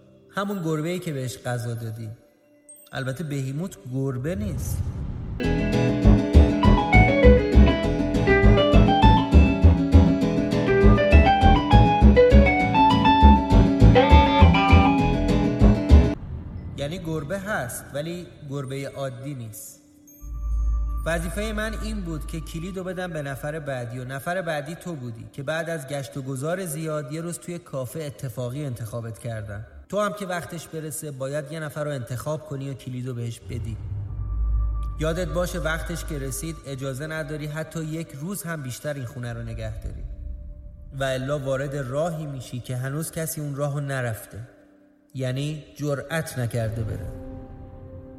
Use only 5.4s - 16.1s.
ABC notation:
X:1
M:4/4
L:1/8
Q:1/4=201
K:Emix
V:1 name="Clean electric guitar"
E3 z4 z | b g f c B G F E | z3 =G2 d e =g | a b a2 z4 |
z3 =G2 d e =g | =g b ^g2 z B c f- | f a b a4 z | z [ca] [ca] [ca] [=gb] [gb] [gb] ^g- |
g3 z4 z |]
V:2 name="Steel-string acoustic guitar" clef=bass
[E,,B,,E,G,DE] [E,G,DE] [E,,B,,E,G,DE] [E,G,DE] [E,G,DE] [E,G,DE] [E,,B,,E,G,DE] [E,G,DE] | [E,,B,,E,G,DE] [E,G,DE] [E,,B,,E,G,DE] [E,G,DE] [E,G,DE] [E,G,DE] [E,,B,,E,G,DE] [E,G,DE] | [E,,B,,E,G,DE] [E,G,DE] [E,,B,,E,G,DE] [E,G,DE] [E,G,DE] [E,G,DE] [E,,B,,E,G,DE] [E,G,DE] | [A,,E,=G,CE] [G,CE] [A,,E,G,CE] [G,CE] [E,G,CE] [G,CE] [A,,E,G,CE] [G,CE] |
[E,,B,,E,G,DE] [E,G,DE] [E,,B,,E,G,DE] [E,G,DE] [E,G,DE] [E,G,DE] [E,,B,,E,G,DE] [E,G,DE] | [E,,B,,E,G,DE] [E,G,DE] [E,,B,,E,G,DE] [E,G,DE] [E,G,DE] [E,G,DE] [E,,B,,E,G,DE] [E,G,DE] | [A,,E,=G,CE] [G,CE] [A,,E,G,CE] [G,CE] [E,G,CE] [G,CE] [A,,E,G,CE] [G,CE] | [A,,E,=G,CE] [G,CE] [A,,E,G,CE] [G,CE] [E,G,CE] [G,CE] [A,,E,G,CE] [G,CE] |
[E,,B,,E,G,DE] [E,G,DE] [E,,B,,E,G,DE] [E,G,DE] [E,G,DE] [E,G,DE] [E,,B,,E,G,DE] [E,G,DE] |]
V:3 name="Upright bass" clef=bass
E,,, E,,, A,,, B,,, G,,, z D,, z | E,,, z A,,, z B,,, z B,,, z | E,,, E,,, A,,, B,,, G,,, z G,,, z | A,,, z D,, z E,, z E,, z |
E,,, E,,, A,,, B,,, G,,, z D,, z | E,,, z A,,, z B,,, z B,,, z | A,,, A,,, D,, E,, C,, z =G,,, z | A,,, z D,, z E,, z E,, z |
E,,, E,,, A,,, B,,, G,,, z D,, z |]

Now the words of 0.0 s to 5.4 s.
همون گربه ای که بهش غذا دادی. البته بهیموت گربه نیست.